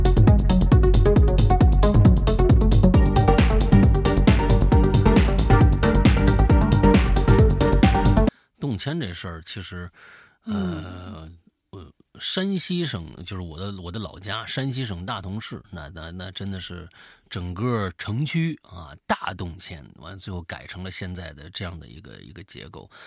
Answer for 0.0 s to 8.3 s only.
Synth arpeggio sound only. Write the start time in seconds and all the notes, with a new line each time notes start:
0.05 F#4
0.27 G#3
0.49 F#3
0.72 F#4
0.83 F#4
1.05 G#3
1.28 F#3
1.50 F#4
1.61 F#4
1.83 G#3
2.05 F#3
2.27 A3
2.39 F#4
2.61 A3
2.83 F#3
2.94 G3
3.16 G4
3.28 G4
3.50 A3
3.72 G3
3.94 G4
4.05 G4
4.27 A3
4.50 G3
4.72 G4
4.83 G4
5.06 A3
5.28 G3
5.50 G4
5.61 G4
5.83 A3
6.05 G3
6.27 G4
6.39 G4
6.61 A3
6.83 G3
7.06 G4
7.16 G4
7.38 A3
7.61 G3
7.83 G4
7.94 G4
8.17 A3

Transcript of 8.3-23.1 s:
动迁这事儿，其实，呃，呃，山西省就是我的我的老家，山西省大同市，那那那真的是整个城区啊大动迁，完最后改成了现在的这样的一个一个结构。